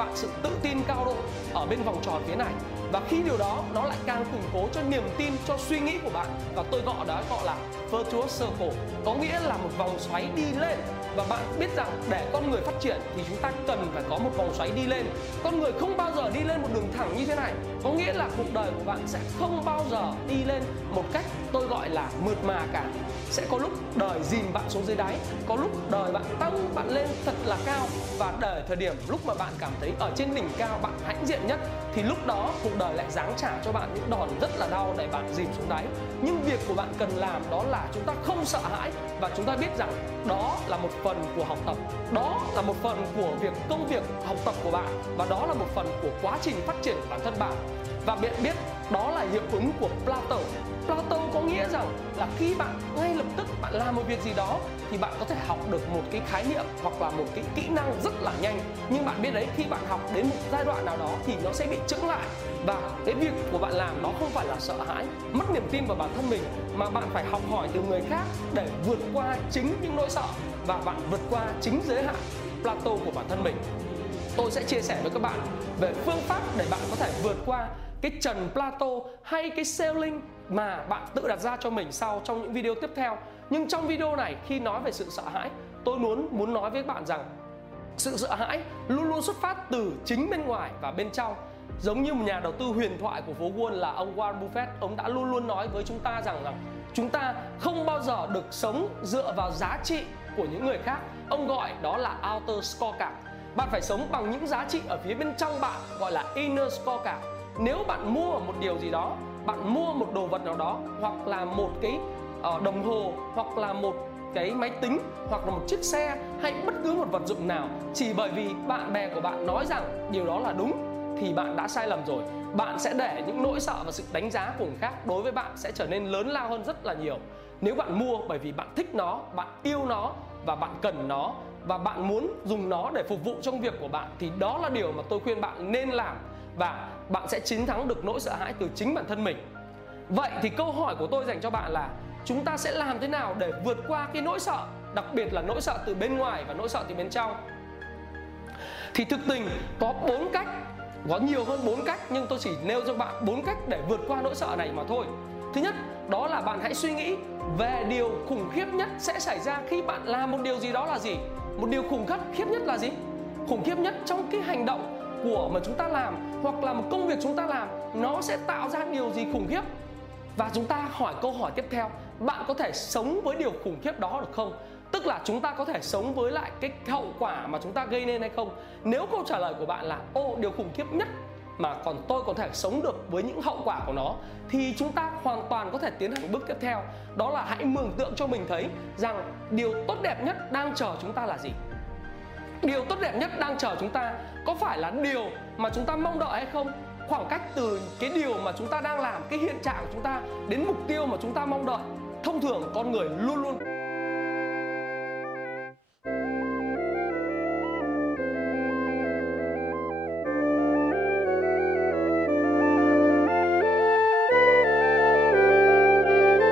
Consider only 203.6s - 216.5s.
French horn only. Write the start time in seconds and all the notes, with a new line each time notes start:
203.63 E4
206.06 C4
206.76 F4
207.12 E4
207.81 D4
208.17 C4
210.23 D4
210.92 G4
211.25 F#4
211.91 E4
212.27 D4
213.27 F4
213.62 A4
214.28 B4
214.64 A4
215.33 G4
216.05 G4
216.40 A4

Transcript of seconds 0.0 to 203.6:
bạn sự tự tin cao độ ở bên vòng tròn phía này. Và khi điều đó nó lại càng củng cố cho niềm tin cho suy nghĩ của bạn. Và tôi gọi đó gọi là virtuous circle có nghĩa là một vòng xoáy đi lên. Và bạn biết rằng để con người phát triển thì chúng ta cần phải có một vòng xoáy đi lên. Con người không bao giờ đi lên một đường thẳng như thế này, có nghĩa là cuộc đời của bạn sẽ không bao giờ đi lên một cách tôi gọi là mượt mà cả. Sẽ có lúc đời dìm bạn xuống dưới đáy, có lúc đời bạn tăng bạn lên thật là cao. Và để thời điểm lúc mà bạn cảm thấy ở trên đỉnh cao bạn hãnh diện nhất, thì lúc đó cuộc đời lại giáng trả cho bạn những đòn rất là đau để bạn dìm xuống đáy. Nhưng việc của bạn cần làm đó là chúng ta không sợ hãi và chúng ta biết rằng đó là một phần của học tập. Đó là một phần của việc, công việc học tập của bạn và đó là một phần của quá trình phát triển bản thân bạn và bạn biết đó là hiệu ứng của Plato. Plato có nghĩa rằng là khi bạn ngay lập tức bạn làm một việc gì đó, thì bạn có thể học được một cái khái niệm hoặc là một cái kỹ năng rất là nhanh. Nhưng bạn biết đấy, khi bạn học đến một giai đoạn nào đó thì nó sẽ bị chững lại. Và cái việc của bạn làm đó không phải là sợ hãi, mất niềm tin vào bản thân mình, mà bạn phải học hỏi từ người khác để vượt qua chính những nỗi sợ và bạn vượt qua chính giới hạn Plato của bản thân mình. Tôi sẽ chia sẻ với các bạn về phương pháp để bạn có thể vượt qua cái trần plato hay cái ceiling mà bạn tự đặt ra cho mình sau trong những video tiếp theo. Nhưng trong video này, khi nói về sự sợ hãi, tôi muốn muốn nói với các bạn rằng sự sợ hãi luôn luôn xuất phát từ chính bên ngoài và bên trong. Giống như một nhà đầu tư huyền thoại của phố Wall là ông Warren Buffett, ông đã luôn luôn nói với chúng ta rằng là chúng ta không bao giờ được sống dựa vào giá trị của những người khác. Ông gọi đó là outer scorecard. Bạn phải sống bằng những giá trị ở phía bên trong bạn, gọi là inner scorecard nếu bạn mua một điều gì đó bạn mua một đồ vật nào đó hoặc là một cái uh, đồng hồ hoặc là một cái máy tính hoặc là một chiếc xe hay bất cứ một vật dụng nào chỉ bởi vì bạn bè của bạn nói rằng điều đó là đúng thì bạn đã sai lầm rồi. Bạn sẽ để những nỗi sợ và sự đánh giá của người khác đối với bạn sẽ trở nên lớn lao hơn rất là nhiều. Nếu bạn mua bởi vì bạn thích nó bạn yêu nó và bạn cần nó và bạn muốn dùng nó để phục vụ trong việc của bạn, thì đó là điều mà tôi khuyên bạn nên làm. Và bạn sẽ chiến thắng được nỗi sợ hãi từ chính bản thân mình. Vậy thì câu hỏi của tôi dành cho bạn là, chúng ta sẽ làm thế nào để vượt qua cái nỗi sợ, đặc biệt là nỗi sợ từ bên ngoài và nỗi sợ từ bên trong? Thì thực tình có bốn cách, có nhiều hơn bốn cách, nhưng tôi chỉ nêu cho bạn bốn cách để vượt qua nỗi sợ này mà thôi. Thứ nhất, đó là bạn hãy suy nghĩ về điều khủng khiếp nhất sẽ xảy ra khi bạn làm một điều gì đó là gì một điều khủng khiếp nhất là gì? Khủng khiếp nhất trong cái hành động của mà chúng ta làm hoặc là một công việc chúng ta làm, nó sẽ tạo ra điều gì khủng khiếp? Và chúng ta hỏi câu hỏi tiếp theo, bạn có thể sống với điều khủng khiếp đó được không? Tức là chúng ta có thể sống với lại cái hậu quả mà chúng ta gây nên hay không? Nếu câu trả lời của bạn là, ô, điều khủng khiếp nhất mà còn tôi có thể sống được với những hậu quả của nó, thì chúng ta hoàn toàn có thể tiến hành bước tiếp theo. Đó là hãy mường tượng cho mình thấy rằng điều tốt đẹp nhất đang chờ chúng ta là gì. Điều tốt đẹp nhất đang chờ chúng ta có phải là điều mà chúng ta mong đợi hay không? Khoảng cách từ cái điều mà chúng ta đang làm, cái hiện trạng của chúng ta đến mục tiêu mà chúng ta mong đợi thông thường con người luôn luôn